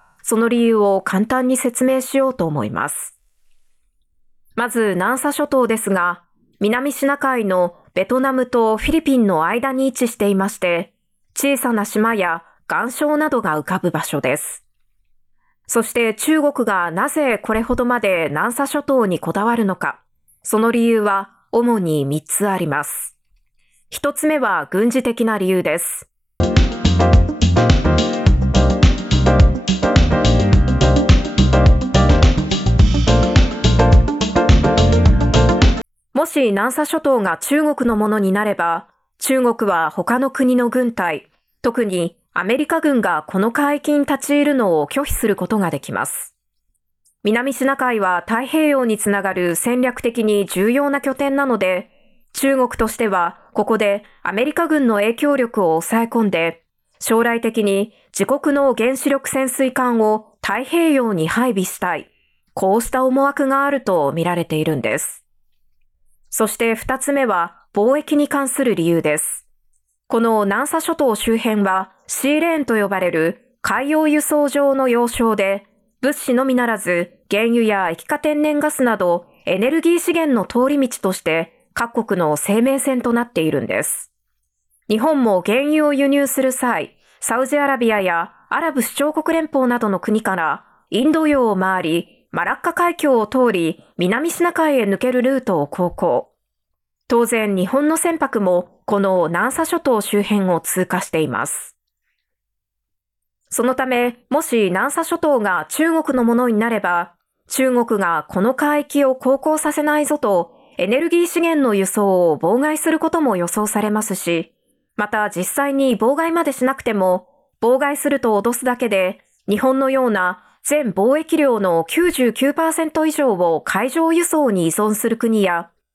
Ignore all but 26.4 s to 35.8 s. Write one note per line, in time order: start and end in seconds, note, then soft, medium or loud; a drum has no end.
26.40 26.96 A#3 medium
26.40 26.96 D#4 medium
26.40 26.96 F4 medium
26.40 26.52 F4 loud
26.40 26.97 G4 medium
26.40 26.97 C5 medium
26.40 closed hi-hat medium
26.40 high conga medium
26.44 cabasa soft
26.56 26.67 A#3 medium
26.56 kick loud
26.56 snare loud
26.56 closed hi-hat medium
26.56 cabasa medium
26.72 26.81 A#4 medium
26.72 closed hi-hat soft
26.72 cabasa soft
26.85 27.24 F2 medium
26.85 26.95 A#3 loud
26.85 open hi-hat loud
26.85 high conga medium
26.85 cabasa medium
26.99 27.17 A#3 medium
26.99 27.17 D#4 medium
26.99 27.17 F4 medium
26.99 27.17 G4 medium
26.99 27.09 C5 medium
26.99 27.17 C5 loud
26.99 closed hi-hat soft
26.99 cabasa soft
27.13 27.28 A#3 loud
27.13 kick loud
27.13 closed hi-hat medium
27.13 cabasa medium
27.28 27.38 D#4 loud
27.28 cabasa soft
27.42 27.54 F2 loud
27.42 27.52 A#3 loud
27.42 open hi-hat loud
27.42 high conga medium
27.42 cabasa medium
27.56 27.68 A#2 loud
27.56 27.73 A#3 medium
27.56 27.73 D#4 medium
27.56 27.73 F4 medium
27.56 27.66 F4 loud
27.56 27.74 G4 medium
27.56 27.74 C5 medium
27.56 snare soft
27.56 closed hi-hat soft
27.56 cabasa soft
27.70 27.80 A#3 medium
27.70 kick loud
27.70 snare loud
27.70 closed hi-hat medium
27.70 low conga medium
27.70 cabasa medium
27.84 27.96 D#2 medium
27.84 28.25 A#3 medium
27.84 28.25 D#4 medium
27.84 28.25 F4 medium
27.84 28.25 G4 medium
27.84 27.94 A#4 medium
27.84 28.25 C5 loud
27.84 high conga medium
27.84 low conga medium
27.84 cabasa soft
27.98 28.09 A#3 loud
27.98 open hi-hat loud
27.98 cabasa loud
28.13 28.23 C5 medium
28.13 closed hi-hat medium
28.13 cabasa soft
28.26 28.50 C2 medium
28.26 28.41 G3 loud
28.26 kick loud
28.26 closed hi-hat medium
28.26 high conga medium
28.26 cabasa medium
28.42 28.51 C4 loud
28.42 cabasa soft
28.54 28.67 C2 medium
28.54 28.65 G3 loud
28.54 29.22 A#3 medium
28.54 29.23 D4 medium
28.54 29.23 D#4 medium
28.54 29.23 G4 medium
28.54 29.23 C5 medium
28.54 open hi-hat loud
28.54 cabasa medium
28.70 28.79 D4 loud
28.70 closed hi-hat medium
28.70 high conga medium
28.70 cabasa soft
28.83 28.94 G3 medium
28.83 kick loud
28.83 snare loud
28.83 closed hi-hat medium
28.83 cabasa medium
28.98 29.08 D#4 medium
28.98 closed hi-hat soft
28.98 cabasa soft
29.11 29.51 C2 medium
29.11 29.22 G3 loud
29.11 open hi-hat medium
29.11 high conga medium
29.11 cabasa medium
29.26 29.43 A#3 loud
29.26 29.43 D4 medium
29.26 29.43 D#4 medium
29.26 29.43 G4 medium
29.26 29.36 G4 medium
29.26 29.44 C5 loud
29.26 closed hi-hat medium
29.26 cabasa soft
29.40 29.54 G3 loud
29.40 kick loud
29.40 closed hi-hat medium
29.40 cabasa medium
29.55 29.64 C4 loud
29.55 cabasa soft
29.68 29.79 G3 loud
29.68 open hi-hat loud
29.68 high conga medium
29.68 cabasa medium
29.82 30.00 A#3 medium
29.82 30.00 D4 medium
29.82 29.92 D4 loud
29.82 30.00 D#4 medium
29.82 30.00 G4 medium
29.82 30.00 C5 medium
29.82 muted fingered electric bass stroke soft
29.82 closed hi-hat medium
29.82 cabasa soft
29.96 30.09 D#2 medium
29.96 30.07 G3 medium
29.96 kick loud
29.96 snare loud
29.96 closed hi-hat medium
29.96 cabasa soft
30.10 30.78 A#3 medium
30.10 30.78 D4 medium
30.10 30.20 D#4 medium
30.10 30.78 D#4 medium
30.10 30.78 G4 medium
30.10 30.79 C5 loud
30.10 high conga medium
30.10 low conga medium
30.10 cabasa soft
30.24 30.37 A#1 medium
30.24 30.35 G3 loud
30.24 open hi-hat loud
30.24 cabasa loud
30.39 30.51 G2 medium
30.39 30.49 G4 medium
30.39 closed hi-hat medium
30.39 cabasa soft
30.53 30.77 C2 loud
30.53 30.67 G3 loud
30.53 kick loud
30.53 closed hi-hat medium
30.53 high conga medium
30.53 cabasa medium
30.68 30.77 C4 loud
30.68 closed hi-hat soft
30.68 cabasa soft
30.81 30.94 C2 medium
30.81 30.92 G3 loud
30.81 31.49 A#3 medium
30.81 31.49 D4 medium
30.81 31.50 D#4 medium
30.81 31.50 G4 medium
30.81 31.50 C5 medium
30.81 open hi-hat loud
30.81 low conga medium
30.81 cabasa medium
30.96 31.05 D4 loud
30.96 closed hi-hat medium
30.96 high conga medium
30.96 cabasa soft
31.09 31.20 G3 medium
31.09 kick loud
31.09 snare loud
31.09 closed hi-hat medium
31.09 cabasa medium
31.25 31.34 D#4 medium
31.25 closed hi-hat soft
31.25 cabasa soft
31.38 31.77 C2 medium
31.38 31.48 G3 loud
31.38 open hi-hat loud
31.38 high conga medium
31.38 cabasa medium
31.53 31.70 A#3 loud
31.53 31.70 D4 medium
31.53 31.70 D#4 medium
31.53 31.62 G4 medium
31.53 31.70 G4 medium
31.53 31.70 C5 loud
31.53 closed hi-hat medium
31.53 cabasa soft
31.66 31.81 G3 medium
31.66 kick loud
31.66 closed hi-hat medium
31.66 cabasa soft
31.81 31.91 C4 loud
31.81 closed hi-hat soft
31.81 cabasa soft
31.94 32.07 C2 loud
31.94 32.05 G3 loud
31.94 32.07 A#3 medium
31.94 32.07 D4 medium
31.94 32.07 D#4 medium
31.94 32.07 G4 medium
31.94 32.08 D5 loud
31.94 open hi-hat loud
31.94 high conga medium
31.94 cabasa medium
32.09 32.20 D#2 loud
32.09 32.26 A#3 loud
32.09 32.26 D4 medium
32.09 32.19 D4 loud
32.09 32.26 D#4 medium
32.09 32.26 G4 medium
32.09 32.27 C5 loud
32.09 kick medium
32.09 snare soft
32.09 closed hi-hat medium
32.09 cabasa soft
32.22 32.33 G3 medium
32.22 kick loud
32.22 snare loud
32.22 closed hi-hat medium
32.22 low conga medium
32.22 cabasa medium
32.37 32.47 D#4 medium
32.37 closed hi-hat soft
32.37 high conga medium
32.37 low conga medium
32.37 cabasa soft
32.50 32.62 G3 loud
32.50 muted fingered electric bass stroke soft
32.50 open hi-hat loud
32.50 cabasa loud
32.66 32.77 A#1 medium
32.66 32.75 G4 medium
32.66 closed hi-hat medium
32.66 cabasa soft
32.79 33.03 A#1 medium
32.79 32.94 A3 loud
32.79 kick loud
32.79 closed hi-hat medium
32.79 crash loud
32.79 high conga medium
32.79 cabasa medium
32.94 33.03 D4 loud
32.94 closed hi-hat soft
32.94 cabasa soft
33.07 33.20 A#1 medium
33.07 33.18 A3 loud
33.07 33.75 A#3 medium
33.07 33.76 D4 medium
33.07 33.76 F4 medium
33.07 33.76 A4 medium
33.07 33.76 C5 medium
33.07 open hi-hat loud
33.07 high bongo soft
33.07 cabasa medium
33.22 33.32 F4 loud
33.22 closed hi-hat medium
33.22 high conga medium
33.22 cabasa soft
33.36 33.46 A3 medium
33.36 kick loud
33.36 snare loud
33.36 closed hi-hat medium
33.36 cabasa medium
33.51 33.60 A4 medium
33.51 closed hi-hat soft
33.51 cabasa soft
33.64 34.03 A#1 medium
33.64 33.75 A3 loud
33.64 open hi-hat loud
33.64 high bongo medium
33.64 high conga medium
33.64 cabasa loud
33.79 33.96 A#3 loud
33.79 33.96 D4 medium
33.79 33.96 F4 medium
33.79 33.96 A4 medium
33.79 33.89 A#4 medium
33.79 33.96 C5 loud
33.79 closed hi-hat medium
33.79 cabasa soft
33.92 34.07 A3 loud
33.92 kick loud
33.92 closed hi-hat medium
33.92 cabasa medium
34.08 34.17 D4 loud
34.08 closed hi-hat soft
34.08 high bongo medium
34.08 cabasa soft
34.21 34.31 A3 loud
34.21 open hi-hat loud
34.21 high conga medium
34.21 cabasa loud
34.35 34.53 A#3 medium
34.35 34.53 D4 medium
34.35 34.53 F4 medium
34.35 34.45 F4 loud
34.35 34.53 A4 medium
34.35 34.53 C5 loud
34.35 muted fingered electric bass stroke soft
34.35 closed hi-hat medium
34.35 cabasa soft
34.49 34.61 D2 medium
34.49 34.60 A3 medium
34.49 kick loud
34.49 snare loud
34.49 closed hi-hat medium
34.49 cabasa medium
34.63 35.30 A#3 loud
34.63 35.31 D4 medium
34.63 35.31 F4 medium
34.63 34.73 A4 medium
34.63 35.31 A4 medium
34.63 35.31 C5 loud
34.63 closed hi-hat soft
34.63 high bongo medium
34.63 high conga medium
34.63 low conga medium
34.63 cabasa soft
34.77 34.90 F1 medium
34.77 34.88 A3 loud
34.77 open hi-hat loud
34.77 cabasa medium
34.92 35.03 F2 medium
34.92 35.02 A#4 medium
34.92 closed hi-hat medium
34.92 cabasa soft
35.06 35.29 A#1 loud
35.06 35.20 A3 loud
35.06 kick loud
35.06 closed hi-hat medium
35.06 high bongo medium
35.06 high conga medium
35.06 cabasa medium
35.21 35.30 D4 loud
35.21 closed hi-hat soft
35.21 cabasa soft
35.33 35.46 A#1 medium
35.33 35.44 A3 loud
35.33 35.82 A#3 medium
35.33 35.82 D4 medium
35.33 35.82 F4 medium
35.33 35.82 A4 medium
35.33 35.82 C5 medium
35.33 open hi-hat loud
35.33 low conga medium
35.33 cabasa medium
35.49 35.58 F4 loud
35.49 closed hi-hat medium
35.49 high conga medium
35.49 cabasa soft
35.62 35.73 A3 medium
35.62 kick loud
35.62 snare loud
35.62 closed hi-hat medium
35.62 high bongo medium
35.62 cabasa medium
35.77 35.82 A4 medium
35.77 closed hi-hat soft
35.77 cabasa soft